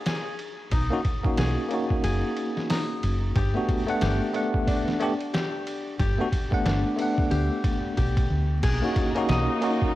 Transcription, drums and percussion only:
0.06 snare, ride
0.39 ride
0.71 kick, ride
1.05 kick, ride
1.24 kick
1.37 snare, ride
1.71 ride
1.90 kick
2.04 ride
2.37 ride
2.57 snare
2.70 snare, open hi-hat
3.03 ride
3.35 kick, ride
3.69 kick, ride
3.88 ride
4.01 snare, ride
4.35 ride
4.54 kick
4.67 kick, ride
4.88 snare
5.01 ride
5.20 ride
5.34 snare, ride
5.67 ride
5.99 kick, ride
6.32 kick, ride
6.52 kick
6.66 snare, ride
6.99 ride
7.18 kick
7.31 ride
7.64 kick, ride
7.97 kick, ride
8.17 kick, ride
8.63 kick, crash, ride
8.96 kick, ride
9.16 ride
9.29 snare, ride
9.62 ride
9.82 kick

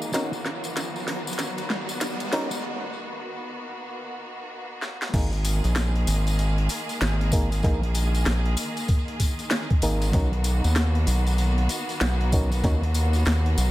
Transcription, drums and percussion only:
0.02 tambourine
0.13 snare, closed hi-hat, tambourine
0.33 tambourine
0.45 snare
0.64 closed hi-hat, tambourine
0.77 snare, closed hi-hat, tambourine
0.96 tambourine
1.08 snare, open hi-hat
1.27 tambourine
1.33 closed hi-hat
1.39 snare, closed hi-hat, tambourine
1.58 closed hi-hat, tambourine
1.70 snare
1.89 tambourine
2.01 snare, closed hi-hat, tambourine
2.20 closed hi-hat, tambourine
2.33 snare, open hi-hat
2.51 tambourine
4.82 snare
5.02 snare
5.14 kick, snare, open hi-hat, crash, tambourine
5.33 open hi-hat
5.45 open hi-hat, tambourine
5.64 open hi-hat, tambourine
5.76 snare, open hi-hat, tambourine
5.96 open hi-hat
6.07 open hi-hat, tambourine
6.27 open hi-hat, tambourine
6.39 open hi-hat, tambourine
6.58 open hi-hat
6.69 open hi-hat, tambourine
6.89 open hi-hat, tambourine
7.01 snare, open hi-hat, tambourine
7.21 open hi-hat
7.32 kick, open hi-hat, tambourine
7.52 open hi-hat, tambourine
7.63 kick, snare, open hi-hat, tambourine
7.83 open hi-hat
7.95 open hi-hat, tambourine
8.15 open hi-hat, tambourine
8.26 snare, open hi-hat, tambourine
8.46 open hi-hat
8.57 open hi-hat, tambourine
8.77 open hi-hat, tambourine
8.88 kick, open hi-hat, tambourine
9.08 open hi-hat
9.20 kick, open hi-hat, tambourine
9.39 open hi-hat, tambourine
9.51 snare, open hi-hat, tambourine
9.70 kick, open hi-hat
9.82 open hi-hat, tambourine
10.02 open hi-hat, tambourine
10.13 kick, snare, open hi-hat, tambourine
10.33 open hi-hat
10.44 open hi-hat, tambourine
10.64 open hi-hat, tambourine
10.76 snare, open hi-hat, tambourine
10.95 open hi-hat
11.07 open hi-hat, tambourine
11.27 open hi-hat, tambourine
11.38 open hi-hat, tambourine
11.58 open hi-hat
11.69 open hi-hat, tambourine
11.89 open hi-hat, tambourine
12.01 snare, open hi-hat, tambourine
12.21 open hi-hat
12.32 kick, open hi-hat, tambourine
12.52 open hi-hat, tambourine
12.64 kick, snare, open hi-hat, tambourine
12.83 open hi-hat
12.94 open hi-hat, tambourine
13.13 open hi-hat, tambourine
13.25 snare, open hi-hat, tambourine
13.46 open hi-hat
13.58 open hi-hat, tambourine

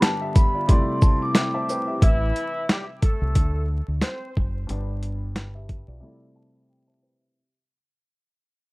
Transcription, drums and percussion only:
0.02 snare, closed hi-hat
0.36 kick, closed hi-hat, shaker
0.69 kick, closed hi-hat
1.02 kick, shaker
1.35 snare, closed hi-hat
1.69 shaker
2.02 kick, closed hi-hat
2.36 closed hi-hat
2.69 snare, closed hi-hat
3.02 kick, closed hi-hat
3.35 kick, closed hi-hat
4.01 snare, closed hi-hat
4.37 kick
4.69 closed hi-hat
5.03 closed hi-hat
5.36 snare, closed hi-hat
5.69 kick, closed hi-hat

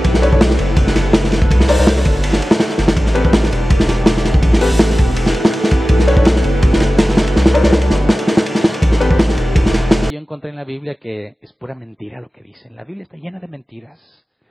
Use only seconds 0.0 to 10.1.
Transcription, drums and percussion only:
0.04 kick, ride
0.14 snare
0.23 ride
0.33 kick
0.41 snare, ride
0.50 snare
0.59 ride
0.76 kick, ride
0.87 snare
0.96 snare, ride
1.13 snare, ride
1.24 snare
1.32 snare, ride
1.42 kick
1.51 kick, ride
1.60 snare
1.69 open hi-hat
1.87 snare, ride
1.96 snare
2.05 kick, ride
2.24 ride
2.33 snare
2.42 ride
2.51 snare
2.60 snare, ride
2.69 snare
2.78 snare, ride
2.88 snare, ride
2.97 kick, ride
3.06 snare
3.15 ride
3.25 kick
3.33 snare, ride
3.43 snare
3.52 ride
3.70 kick, ride
3.80 snare
3.88 snare, ride
4.06 snare, ride
4.17 snare
4.25 snare, ride
4.34 kick
4.43 kick, ride
4.53 snare
4.61 open hi-hat
4.79 snare, ride
4.90 snare
4.98 kick, ride
5.16 ride
5.26 snare
5.34 ride
5.45 snare
5.53 ride
5.64 snare
5.71 kick, ride
5.89 kick, ride
5.99 snare
6.08 ride
6.17 kick
6.25 snare, ride
6.36 snare
6.44 ride
6.63 kick, ride
6.73 snare
6.80 snare, ride
6.98 snare, ride
7.09 snare
7.17 snare
7.27 ride
7.36 snare
7.46 snare
7.55 ride
7.64 snare
7.73 snare
7.82 ride
7.90 snare
8.09 snare
8.19 ride
8.27 snare
8.37 snare
8.46 ride
8.55 snare
8.64 snare
8.74 ride
8.82 kick, ride
8.92 snare
9.01 ride
9.11 kick
9.19 snare, ride
9.29 snare
9.38 ride
9.56 kick, ride
9.66 snare
9.74 snare, ride
9.91 snare, ride
10.02 snare

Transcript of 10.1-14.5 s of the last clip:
Yo encontré en la Biblia que es pura mentira lo que dicen. La Biblia está llena de mentiras.